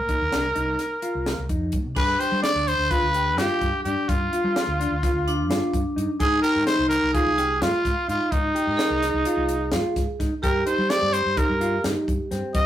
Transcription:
0.00 0.16 A#2 medium
0.00 1.45 A#4 medium
0.09 0.23 D#4 medium
0.09 kick medium
0.09 closed hi-hat medium
0.21 0.30 D#2 medium
0.32 0.51 C2 medium
0.32 0.46 D4 medium
0.32 snare medium
0.32 closed hi-hat medium
0.55 0.74 C2 medium
0.55 0.83 D#4 medium
0.55 closed hi-hat soft
0.79 snare soft
0.79 closed hi-hat medium
1.02 1.30 F4 medium
1.02 closed hi-hat medium
1.15 1.33 C2 medium
1.26 snare medium
1.26 closed hi-hat medium
1.38 1.47 C2 medium
1.49 1.85 F2 medium
1.49 1.77 D#4 medium
1.49 kick medium
1.49 closed hi-hat medium
1.72 kick medium
1.72 closed hi-hat medium
1.85 1.94 C3 medium
1.95 2.15 G2 medium
1.95 5.21 D4 medium
1.95 2.10 G#4 medium
1.95 2.21 B4 medium
1.95 kick loud
1.95 crash medium
2.20 2.34 G4 medium
2.20 2.42 C5 medium
2.20 closed hi-hat medium
2.32 2.41 G3 medium
2.43 2.71 D4 medium
2.43 2.69 D5 loud
2.43 snare loud
2.43 closed hi-hat medium
2.55 2.73 D2 medium
2.68 2.92 C5 medium
2.68 closed hi-hat medium
2.78 2.88 D2 medium
2.91 3.05 F4 medium
2.91 3.40 B4 medium
2.91 kick medium
2.91 closed hi-hat medium
3.02 3.38 D2 medium
3.14 3.29 G4 medium
3.14 closed hi-hat medium
3.38 3.47 G2 medium
3.38 3.66 F4 medium
3.38 3.83 G4 medium
3.38 snare loud
3.38 closed hi-hat medium
3.61 3.71 G2 medium
3.61 kick medium
3.61 closed hi-hat soft
3.84 3.94 G2 medium
3.84 4.13 D4 medium
3.84 4.10 G4 medium
3.84 closed hi-hat soft
4.09 4.27 G2 medium
4.09 5.50 F4 medium
4.09 kick loud
4.09 closed hi-hat medium
4.33 4.60 F4 medium
4.33 closed hi-hat medium
4.44 4.53 G3 medium
4.56 snare loud
4.56 closed hi-hat medium
4.67 4.86 D2 medium
4.80 4.93 D4 medium
4.80 closed hi-hat medium
4.91 5.00 D2 medium
5.03 5.31 F4 medium
5.03 kick loud
5.03 snare soft
5.03 closed hi-hat medium
5.14 5.50 D2 medium
5.27 6.17 D4 medium
5.27 closed hi-hat medium
5.50 5.59 G2 medium
5.50 5.77 F4 medium
5.50 snare loud
5.50 closed hi-hat medium
5.73 5.82 G2 medium
5.73 kick medium
5.73 closed hi-hat medium
5.96 6.06 G2 medium
5.96 6.10 D#4 medium
5.96 closed hi-hat medium
6.20 6.38 G#2 medium
6.20 7.34 D#4 medium
6.20 6.34 G#4 medium
6.20 6.41 G#4 medium
6.20 kick loud
6.20 closed hi-hat medium
6.42 6.57 G4 medium
6.42 6.65 A#4 medium
6.42 closed hi-hat medium
6.56 6.65 G#2 medium
6.66 6.95 D#4 medium
6.66 6.88 C5 medium
6.66 snare loud
6.66 closed hi-hat medium
6.79 6.97 C2 medium
6.89 7.11 A#4 medium
6.89 closed hi-hat medium
7.03 7.12 C2 medium
7.14 7.28 F4 medium
7.14 7.64 G#4 medium
7.14 kick loud
7.14 closed hi-hat medium
7.26 7.63 C2 medium
7.38 8.76 F4 medium
7.38 7.52 G4 medium
7.38 snare soft
7.38 closed hi-hat medium
7.61 7.71 G#2 medium
7.61 7.89 F4 medium
7.61 8.09 F4 medium
7.61 snare loud
7.61 closed hi-hat medium
7.85 7.94 G#2 medium
7.85 kick medium
7.85 snare soft
7.85 closed hi-hat medium
8.08 8.17 G#2 medium
8.08 8.36 D#4 medium
8.08 8.33 F4 medium
8.08 closed hi-hat medium
8.31 8.50 G#2 medium
8.31 9.73 D#4 medium
8.31 kick loud
8.31 closed hi-hat medium
8.55 8.83 G4 medium
8.55 closed hi-hat medium
8.67 8.76 G#2 medium
8.67 8.78 A#4 medium
8.77 10.15 G#4 medium
8.77 snare loud
8.77 closed hi-hat medium
8.90 9.09 C2 medium
9.03 9.16 D#4 medium
9.03 snare soft
9.03 closed hi-hat medium
9.14 9.23 C2 medium
9.25 9.54 F4 medium
9.25 closed hi-hat medium
9.37 9.74 C2 medium
9.49 closed hi-hat medium
9.72 9.82 G#2 medium
9.72 10.00 F4 medium
9.72 snare loud
9.72 closed hi-hat medium
9.96 10.06 G#2 medium
9.96 kick medium
9.96 snare soft
9.96 closed hi-hat medium
10.20 10.29 G#2 medium
10.20 10.33 D#4 medium
10.20 kick medium
10.20 snare soft
10.20 closed hi-hat medium
10.43 10.62 G2 medium
10.43 12.65 G4 loud
10.43 10.57 G4 medium
10.43 10.65 A#4 medium
10.43 kick loud
10.43 closed hi-hat medium
10.66 10.80 D#4 medium
10.66 10.91 C5 medium
10.66 closed hi-hat medium
10.78 10.88 G3 medium
10.90 11.18 C4 medium
10.90 11.15 D5 loud
10.90 snare loud
10.90 closed hi-hat medium
11.02 11.20 G2 medium
11.13 11.39 C5 medium
11.13 closed hi-hat medium
11.26 11.35 G2 medium
11.37 11.51 D#4 medium
11.37 11.85 A#4 medium
11.37 kick loud
11.37 closed hi-hat medium
11.49 11.77 G2 medium
11.61 11.75 F4 medium
11.61 closed hi-hat medium
11.84 11.94 G2 medium
11.84 12.12 D#4 medium
11.84 snare loud
11.84 closed hi-hat medium
12.08 12.17 G2 medium
12.08 kick medium
12.08 closed hi-hat soft
12.31 12.41 G2 medium
12.31 12.59 C4 medium
12.31 snare soft
12.31 closed hi-hat medium
12.54 12.65 G2 medium
12.54 12.65 D#5 medium
12.54 kick loud
12.54 closed hi-hat medium

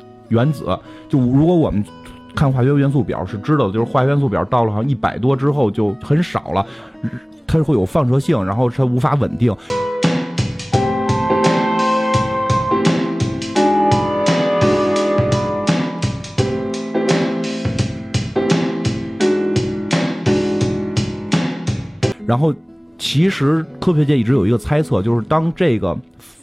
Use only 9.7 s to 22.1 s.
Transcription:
9.70 10.34 G#3 medium
9.70 10.34 E4 medium
9.70 10.34 B4 loud
9.70 9.86 B5 medium
10.03 snare loud
10.03 closed hi-hat medium
10.38 kick loud
10.38 closed hi-hat medium
10.59 closed hi-hat medium
10.73 11.25 A2 medium
10.73 11.25 E3 medium
10.73 13.17 A3 loud
10.73 11.25 C4 medium
10.73 13.17 G4 medium
10.73 11.25 G4 loud
10.73 13.17 C5 loud
10.73 11.05 G5 loud
10.73 kick loud
10.73 closed hi-hat medium
11.06 11.74 A5 medium
11.06 kick loud
11.06 closed hi-hat medium
11.29 11.42 A2 loud
11.29 11.42 E3 medium
11.29 11.42 C4 medium
11.29 11.42 G4 loud
11.43 12.59 A2 loud
11.43 12.59 E3 medium
11.43 12.59 C4 medium
11.43 12.59 G4 loud
11.43 snare loud
11.43 closed hi-hat loud
11.78 12.11 C6 medium
11.78 open hi-hat soft
12.14 kick loud
12.14 closed hi-hat medium
12.50 12.70 C6 medium
12.50 kick loud
12.50 closed hi-hat medium
12.71 13.50 A2 medium
12.71 13.50 E3 medium
12.71 13.50 C4 medium
12.71 13.50 G4 loud
12.85 snare loud
12.85 closed hi-hat medium
13.20 kick loud
13.20 closed hi-hat medium
13.42 closed hi-hat medium
13.55 14.55 G#2 medium
13.55 14.55 E3 medium
13.55 15.99 B3 loud
13.55 14.55 D4 medium
13.55 14.55 F#4 loud
13.55 15.99 G#4 medium
13.55 15.99 D5 medium
13.55 13.87 G#5 loud
13.55 closed hi-hat medium
13.91 14.58 B5 medium
13.91 kick loud
13.91 closed hi-hat medium
14.26 snare loud
14.26 closed hi-hat loud
14.61 15.94 G#2 medium
14.61 15.94 E3 medium
14.61 15.94 D4 medium
14.61 15.94 F#4 loud
14.61 14.93 D6 medium
14.61 kick medium
14.61 open hi-hat soft
14.96 closed hi-hat medium
15.18 kick loud
15.32 15.52 B5 medium
15.32 kick loud
15.32 closed hi-hat medium
15.67 snare loud
15.67 closed hi-hat medium
16.02 kick loud
16.02 closed hi-hat medium
16.24 closed hi-hat medium
16.38 16.90 A2 medium
16.38 16.90 E3 medium
16.38 16.90 C4 medium
16.38 16.90 G4 loud
16.38 kick loud
16.38 closed hi-hat medium
16.74 closed hi-hat medium
16.94 17.06 A2 medium
16.94 17.06 E3 medium
16.94 17.06 C4 medium
16.94 17.06 G4 loud
17.07 18.23 A2 medium
17.07 18.23 E3 medium
17.07 18.23 C4 medium
17.07 18.23 G4 loud
17.07 snare loud
17.07 closed hi-hat loud
17.44 open hi-hat soft
17.65 kick medium
17.79 kick medium
17.79 closed hi-hat medium
18.14 kick medium
18.14 closed hi-hat medium
18.35 19.15 A2 medium
18.35 19.15 E3 medium
18.35 19.15 C4 medium
18.35 19.15 G4 loud
18.50 snare loud
18.50 closed hi-hat medium
18.85 kick medium
18.85 closed hi-hat medium
19.20 20.19 G#2 medium
19.20 20.19 E3 medium
19.20 20.19 D4 medium
19.20 20.19 F#4 loud
19.20 closed hi-hat medium
19.56 kick medium
19.56 closed hi-hat medium
19.91 snare loud
19.91 closed hi-hat loud
20.26 21.58 G#2 loud
20.26 21.59 E3 medium
20.26 21.59 D4 medium
20.26 21.59 F#4 loud
20.26 kick medium
20.26 open hi-hat soft
20.61 kick medium
20.61 closed hi-hat medium
20.97 kick medium
20.97 closed hi-hat medium
21.32 snare loud
21.32 closed hi-hat medium
21.67 kick medium
21.67 closed hi-hat medium
22.03 22.12 A2 medium
22.03 22.12 E3 medium
22.03 22.12 C4 medium
22.03 22.12 G4 loud
22.03 kick loud
22.03 closed hi-hat medium

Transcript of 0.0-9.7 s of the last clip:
原子。就如果我们看化学元素表是知道的，就是化学元素表到了好像一百多之后就很少了，它会有放射性，然后它无法稳定。